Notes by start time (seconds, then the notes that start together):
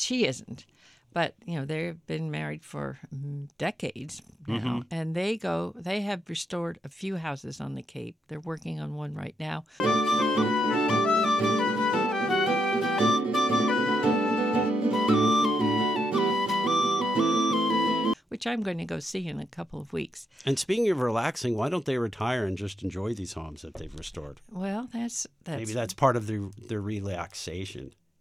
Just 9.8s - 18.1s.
9.83 D2 A2 D3 A3 D4 F#4 D5 D6
9.92 D3 A3 D4 F#4
10.02 D5 D6
10.10 D3 A3 D4 F#4
10.18 D3 A3 D4 F#4 C5
10.22 C6
10.35 D2 A2 D3 A3 D4 F#4 B4 D6
10.42 D4 F#4 B5
10.47 D3 A3
10.63 D3 A3 D4 F#4
10.70 D3 A3 D4 A4
10.74 F#4 A5
10.87 D2 A2 D3 G3 A3 G4 D5 D6
10.96 D3 G3 A3 G4
11.05 E5 E6
11.15 D3 G3 A3 G4
11.23 D3 G3 A3 G4 D5 D6
11.39 D2 A2 D3 G3 A3 G4 D5 D6
11.49 D3 G3 A3 G4
11.59 B4 B5
11.67 D3 G3 A3 G4
11.75 D3 G3 A3 G4 B4 B5
11.92 E3 G3 B3 G4 A4 A5
12.02 G3 B3 G4
12.08 A4
12.12 G4 G5
12.20 G3 B3 G4
12.27 E3 G3 B3 F#4 G4 F#5
12.46 E3 G3 B3 G4 G5
12.54 G3 B3 G4
12.72 G3 B3 G4
12.81 E3 G3 B3 G4 G5
12.98 D2 A2 D3 A3 C4 F#4 D5 D6
13.08 D3 A3 C4
13.25 D3 A3 C4 F#4
13.32 D3 A3 C4 F#4 D5 D6
13.49 D2 A2 D3 A3 C4 F#4 D5 D6
13.59 D3 A3 C4 F#4
13.68 B4 B5
13.76 D3 A3 C4 F#4
13.86 D3 A3 C4 F#4
14.02 G2 D3 G3 A3 B3 D4 A4 A5
14.12 G3 A3 B3 D4
14.28 G3 A3 B3 D4
14.37 G3 A3 B3 D4
14.53 G2 D3 G3 A3 B3 D4
14.64 G3 A3 B3 D4
14.82 G3 A3 B3 D4
14.91 G3 A3 B3 D4 B5
15.07 D2 A2 D3 A3 D4 F#4 E6
15.14 D6
15.27 D3 A3 D4
15.41 D3 A3 D4 F#4 C6
15.59 D2 A2 D3 A3 D4 F#4 B5
15.78 D3 A3 D4 F#4
15.95 D3 A3 D4 F#4 A5
16.12 E3 G3 B3 G4 D6
16.18 B5
16.30 G3 B3 G4
16.46 E3 G3 B3 G4 B5
16.64 E3 G3 B3 G4 D6
16.82 E3 G3 B3 G4
16.98 G3 B3 G4 B5
17.15 E3 A3 C4 E4
17.20 D6
17.33 A3 C4 E4
17.50 E3 A3 C4 E4 C6
17.69 E3 A3 C4 E4 B5
17.86 E3 A3 C4 E4
18.03 A3 C4 E4 C6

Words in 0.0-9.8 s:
She isn't. But you know they've been married for mm, decades now, and they go. They have restored a few houses on the Cape. They're working on one right now,